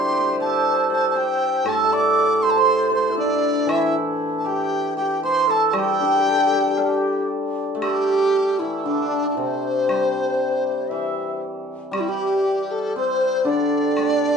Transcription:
Already playing: hammered dulcimer D3 G3 C4 D4 E4, xiao C5, dizi C6
0.05 hammered dulcimer G4
0.12 hammered dulcimer G4
0.19 hammered dulcimer G4
0.27 hammered dulcimer G4
0.32 hammered dulcimer C5
0.40 hammered dulcimer A4, dizi A5
0.90 hammered dulcimer A4, dizi A5
1.10 dizi A5
1.16 hammered dulcimer G4, dizi G5
1.65 hammered dulcimer A2 A4, xiao A4, high woodblock
1.69 dizi A5
1.84 hammered dulcimer E5
1.92 xiao D5, hammered dulcimer D5, dizi D6
2.43 hammered dulcimer C5, dizi C6
2.50 dizi A5
2.55 xiao C5, hammered dulcimer C5, dizi C6
2.92 hammered dulcimer C5, xiao C5, dizi C6
3.10 hammered dulcimer E4
3.17 hammered dulcimer D4, xiao D4, dizi D5
3.67 hammered dulcimer E3 E4, xiao E4, dizi E5, high woodblock
4.38 dizi A5
4.45 hammered dulcimer G4, xiao G4, dizi G5
4.97 hammered dulcimer G4, xiao G4, dizi G5
5.23 xiao C5, hammered dulcimer C5, dizi C6
5.47 xiao A4, hammered dulcimer A4, dizi A5
5.69 hammered dulcimer G3, dizi A5
5.73 xiao G4, hammered dulcimer G4, dizi G5, high woodblock
5.83 xiao A4
5.92 xiao G4
6.00 hammered dulcimer D4, xiao A4
6.05 xiao G4
6.16 xiao A4
6.21 xiao G4
6.27 hammered dulcimer G4, xiao A4
6.39 xiao G4
6.47 xiao A4
6.52 xiao G4, hammered dulcimer A4
6.63 xiao A4
6.71 xiao G4
6.77 xiao A4, hammered dulcimer D5, low woodblock
6.85 xiao G4
7.74 hammered dulcimer A3, xiao A4
7.82 hammered dulcimer G3, dizi G4, xiao G4, high woodblock
8.54 xiao G4
8.59 hammered dulcimer E3, xiao E4, dizi E4
8.84 hammered dulcimer D3, xiao D4, dizi D4
9.30 dizi D4
9.36 hammered dulcimer C3, xiao C5, dizi C5
9.88 hammered dulcimer G3, high woodblock
10.89 hammered dulcimer E3, xiao E5
11.91 hammered dulcimer G3, xiao G4, high woodblock
11.95 dizi G4
12.00 dizi E4
12.07 hammered dulcimer G3, xiao G4, dizi G4
12.71 dizi A4
12.96 hammered dulcimer C4, xiao C5, dizi C5
13.44 hammered dulcimer D3 D4, xiao D4
13.49 dizi D5
13.97 hammered dulcimer A3, high woodblock

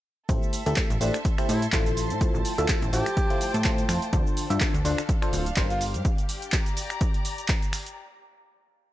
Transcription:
0.29 analog synth bass A1, fm electric piano A3 E4 G4 A4 C5, string section A4, kick, closed hi-hat, shaker
0.38 string section E5
0.43 shaker
0.53 open hi-hat, shaker
0.66 analog synth bass D2, fm electric piano A3 E4 G4 A4 E5, closed hi-hat, shaker
0.76 kick, clap, closed hi-hat, shaker
0.90 analog synth bass A1, closed hi-hat, shaker
0.97 fm electric piano A3 E4, string section A5 C6
1.01 analog synth bass A1, tenor saxophone D4, fm electric piano G4 A4 C5, open hi-hat, shaker
1.14 finger snap, closed hi-hat, shaker
1.25 kick, closed hi-hat, shaker
1.38 fm electric piano A3 E4 G4 A4 C5, finger snap, closed hi-hat
1.49 analog synth bass A2, tenor saxophone E4, open hi-hat, shaker
1.62 closed hi-hat, shaker
1.72 analog synth bass A1, fm electric piano A3 E4 F4 A4 C5, kick, clap, closed hi-hat, shaker
1.86 closed hi-hat, shaker
1.97 string section F3, open hi-hat, shaker
2.10 analog synth bass A2, closed hi-hat, shaker
2.21 fm electric piano A3 E4 F4 A4 C5, kick, closed hi-hat, shaker
2.28 string section C5
2.34 analog synth bass A1, shaker
2.42 string section G5, open hi-hat, shaker
2.58 analog synth bass D2, fm electric piano A3 E4 F4 A4 E5, closed hi-hat, shaker
2.68 kick, clap, closed hi-hat, shaker
2.82 analog synth bass A1, closed hi-hat, shaker
2.93 analog synth bass A1, fm electric piano A3 E4 F4 A4 C5, tenor saxophone G4, open hi-hat, shaker
3.06 finger snap, closed hi-hat, shaker
3.17 kick, closed hi-hat, shaker
3.30 fm electric piano A3 E4 F4 A4 C5, closed hi-hat
3.41 open hi-hat, shaker
3.54 analog synth bass A2, closed hi-hat, shaker
3.64 fm electric piano A3 E4 F4 A4 C5, kick, clap, closed hi-hat, shaker
3.78 closed hi-hat, shaker
3.89 analog synth bass F2, finger snap, open hi-hat, shaker
4.02 closed hi-hat, shaker
4.13 analog synth bass D2, fm electric piano D3 D4 F4 A4 C5, string section D4, kick, closed hi-hat, shaker
4.27 string section A4, shaker
4.37 open hi-hat, shaker
4.50 analog synth bass G2, fm electric piano D3 D4 F4 A4 E5, closed hi-hat, shaker
4.60 kick, clap, closed hi-hat, shaker
4.74 analog synth bass D2, closed hi-hat, shaker
4.85 analog synth bass D2, fm electric piano D3 D4 F4 A4 C5, tenor saxophone D4, open hi-hat, shaker
4.89 string section F5
4.98 finger snap, closed hi-hat, shaker
5.09 kick, closed hi-hat, shaker
5.22 fm electric piano D3 D4 F4 A4 C5, finger snap, closed hi-hat
5.33 analog synth bass D1, open hi-hat, shaker
5.46 closed hi-hat, shaker
5.56 analog synth bass G1, fm electric piano G3 D4 G4 A#4 C5, kick, clap, closed hi-hat, shaker
5.70 tenor saxophone F4, closed hi-hat, shaker
5.81 string section G4, open hi-hat, shaker
5.94 analog synth bass G2, closed hi-hat, shaker
6.05 kick, closed hi-hat, shaker
6.18 closed hi-hat, shaker
6.29 open hi-hat, shaker
6.40 string section D5, closed hi-hat, shaker
6.52 kick, clap, closed hi-hat, shaker
6.57 string section A#5
6.66 closed hi-hat, shaker
6.77 open hi-hat, shaker
6.90 finger snap, closed hi-hat, shaker
7.01 kick, closed hi-hat, shaker
7.14 closed hi-hat
7.25 open hi-hat, shaker
7.38 closed hi-hat, shaker
7.48 kick, clap, closed hi-hat, shaker
7.62 closed hi-hat, shaker
7.73 finger snap, open hi-hat, shaker
7.86 closed hi-hat, shaker

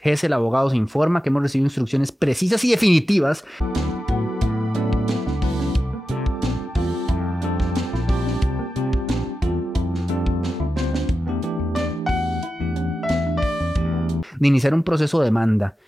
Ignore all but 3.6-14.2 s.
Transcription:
Already playing: tine electric piano F#3 B3 E4 A4, analog synth pad A4 F#5 B5 D6
3.75 fretless electric bass D2, clean electric guitar D4, snare, closed hi-hat
3.94 muted fretless electric bass stroke
4.08 fretless electric bass A2, tine electric piano F#3 B3 E4 B4, clean electric guitar F#4, kick, closed hi-hat
4.41 fretless electric bass A2, clean electric guitar E4, kick, closed hi-hat
4.74 tine electric piano F#3 B3 E4 A4 D5, clean electric guitar C#4, closed hi-hat
4.93 kick
5.08 tine electric piano E5, snare, closed hi-hat
5.26 fretless electric bass C#2, clean electric guitar D4, tine electric piano F#5, snare
5.42 tine electric piano F#3 B3 E4 B4 A5, kick, open hi-hat
5.60 clean electric guitar C#4, snare
5.75 fretless electric bass C2, analog synth pad G5 A5, kick, closed hi-hat
5.93 clean electric guitar A#3
6.09 fretless electric bass C3, tine electric piano G3 C4 F4 A4, closed hi-hat
6.26 kick
6.42 fretless electric bass A#1, clean electric guitar D4, snare, closed hi-hat
6.60 muted fretless electric bass stroke
6.75 fretless electric bass E2, tine electric piano G3 C4 F4 A4, clean electric guitar F4, kick, open hi-hat
7.08 fretless electric bass F2, clean electric guitar E4, kick, closed hi-hat
7.41 tine electric piano G3 C4 F4 A4, clean electric guitar D4, closed hi-hat
7.60 kick, snare
7.75 snare, closed hi-hat
7.93 fretless electric bass A#1, clean electric guitar E4, snare
8.08 tine electric piano G3 C4 F4 G4, kick, open hi-hat
8.26 clean electric guitar D4, snare
8.42 fretless electric bass C2, kick, closed hi-hat
8.59 clean electric guitar A#3
8.76 fretless electric bass C3, tine electric piano G3 C4 F4 G4, closed hi-hat
8.93 kick
9.08 fretless electric bass A#1, clean electric guitar D4, snare, closed hi-hat
9.27 muted fretless electric bass stroke
9.42 fretless electric bass E2, tine electric piano G3 C4 F4 A4, clean electric guitar F4, kick, closed hi-hat
9.75 fretless electric bass F2, clean electric guitar E4, kick, closed hi-hat
9.94 snare
10.08 tine electric piano G3 C4 F4 A4, clean electric guitar D4, closed hi-hat
10.26 kick
10.43 snare
10.60 fretless electric bass D2, clean electric guitar E4
10.76 tine electric piano G3 C4 F4 C5, snare
10.94 clean electric guitar D4, snare
11.09 fretless electric bass E2, kick, closed hi-hat
11.27 tine electric piano E3 A3 D4 G4, clean electric guitar B3
11.42 tine electric piano E3 A3 D4 G4, closed hi-hat
11.59 fretless electric bass E2
11.75 clean electric guitar D4, grand piano D5, snare, closed hi-hat
12.06 fretless electric bass E2, clean electric guitar F#4, grand piano F#5, kick, open hi-hat
12.43 clean electric guitar E4, closed hi-hat
12.60 fretless electric bass E2, tine electric piano E3 A3 D4 G4
12.76 clean electric guitar C#4, closed hi-hat
13.03 grand piano E5
13.09 fretless electric bass E2, snare, closed hi-hat
13.27 clean electric guitar D4
13.37 grand piano D5
13.43 kick, open hi-hat
13.60 fretless electric bass E2, clean electric guitar C#4
13.75 fretless electric bass E2, tine electric piano E3 A3 D4 G4, kick, closed hi-hat
13.93 clean electric guitar B3
14.09 closed hi-hat

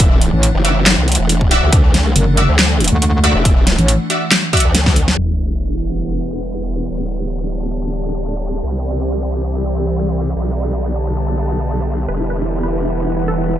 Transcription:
Already playing: wobble bass E1, ambient pad E3 A3 D4 F#5, synth stab F#4 D5 E5
0.21 closed hi-hat
0.33 wobble bass A1
0.43 closed hi-hat
0.55 wobble bass F#1
0.65 synth stab F#4 D5 E5, closed hi-hat
0.86 snare, clap, closed hi-hat
0.98 wobble bass C2
1.08 closed hi-hat
1.12 closed hi-hat
1.15 closed hi-hat
1.19 wobble bass E1
1.29 closed hi-hat
1.41 kick
1.51 synth stab F#4 D5 E5, closed hi-hat
1.63 wobble bass D2
1.73 wobble bass D2, kick, closed hi-hat
1.94 snare, closed hi-hat
2.16 wobble bass F#1, closed hi-hat
2.37 synth stab F#4 D5 E5, closed hi-hat
2.49 wobble bass D2
2.59 snare, clap, closed hi-hat
2.80 closed hi-hat
2.84 closed hi-hat
2.88 closed hi-hat
2.92 wobble bass D2
3.02 closed hi-hat
3.24 synth stab F#4 D5 E5, closed hi-hat
3.35 wobble bass E1
3.45 kick, closed hi-hat
3.67 snare, closed hi-hat
3.78 wobble bass A1, closed hi-hat
3.88 closed hi-hat
4.10 synth stab F#4 D5 E5, closed hi-hat
4.32 snare, clap, closed hi-hat
4.53 synth stab F#4 D5 E5, kick, closed hi-hat
4.57 closed hi-hat
4.60 closed hi-hat
4.65 wobble bass D2
4.75 snare, closed hi-hat
4.86 kick, snare
4.96 closed hi-hat
5.08 snare
5.18 wobble bass E1, ambient pad E3 G3 B3 G4, analog synth pad E4, sub drop
5.54 analog synth pad F#5
5.65 analog synth pad B4
6.90 wobble bass D1, ambient pad D3, analog synth pad G4
7.24 analog synth pad D5
7.33 analog synth pad A5
8.63 wobble bass C2, ambient pad E3 C4, analog synth pad C4
10.36 wobble bass B1, ambient pad D3 B3
10.77 analog synth pad A5
12.08 wobble bass E1, ambient pad E3 G4, analog synth pad E4, synth pluck B4
12.20 synth pluck E4
12.30 synth pluck B4
12.36 analog synth pad B4
12.42 synth pluck E4
12.52 synth pluck E4
12.59 analog synth pad F#5
12.63 synth pluck B4
12.73 synth pluck E4
12.85 synth pluck E4
13.07 synth pluck E4
13.16 synth pluck E4
13.28 synth pluck A4
13.38 synth pluck E4
13.50 synth pluck E4

